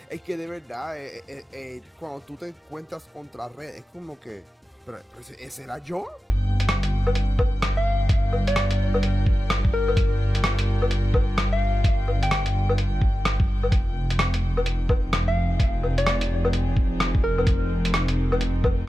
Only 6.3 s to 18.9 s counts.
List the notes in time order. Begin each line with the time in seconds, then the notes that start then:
Already playing: G1 G3 C4 G5
6.60 closed hi-hat
6.65 D4 F4, cross-stick, closed hi-hat
6.83 closed hi-hat
7.07 low woodblock
7.15 closed hi-hat
7.39 kick, low woodblock
7.59 A#4, cross-stick, closed hi-hat
7.77 F5
8.09 kick, closed hi-hat
8.33 low woodblock
8.47 D5, closed hi-hat
8.56 cross-stick, closed hi-hat
8.71 closed hi-hat
8.94 low woodblock
9.03 closed hi-hat
9.26 kick
9.50 cross-stick, closed hi-hat
9.65 kick
9.73 A#4
9.88 low woodblock
9.97 kick, closed hi-hat
10.35 closed hi-hat
10.44 cross-stick, closed hi-hat
10.59 closed hi-hat
10.82 low woodblock
10.91 closed hi-hat
11.14 kick, low woodblock
11.38 cross-stick, closed hi-hat
11.53 F5
11.84 kick, closed hi-hat
12.08 low woodblock
12.23 G5, closed hi-hat
12.31 cross-stick, closed hi-hat
12.46 closed hi-hat
12.69 low woodblock
12.78 closed hi-hat
13.02 kick
13.25 cross-stick, closed hi-hat
13.40 kick
13.63 low woodblock
13.72 F1 F3, kick, closed hi-hat
13.88 C4
14.10 closed hi-hat
14.19 cross-stick, closed hi-hat
14.34 D#4, closed hi-hat
14.57 low woodblock
14.66 closed hi-hat
14.89 kick, low woodblock
14.97 G#4
15.13 cross-stick, closed hi-hat
15.28 F5
15.60 kick, closed hi-hat
15.83 low woodblock
15.98 D5, closed hi-hat
16.07 cross-stick, closed hi-hat
16.21 closed hi-hat
16.45 low woodblock
16.53 closed hi-hat
16.77 kick
17.00 cross-stick, closed hi-hat
17.15 kick
17.24 A#4
17.38 low woodblock
17.47 kick, closed hi-hat
17.85 closed hi-hat
17.94 cross-stick, closed hi-hat
18.08 closed hi-hat
18.32 low woodblock
18.41 closed hi-hat
18.50 A#4
18.64 kick, low woodblock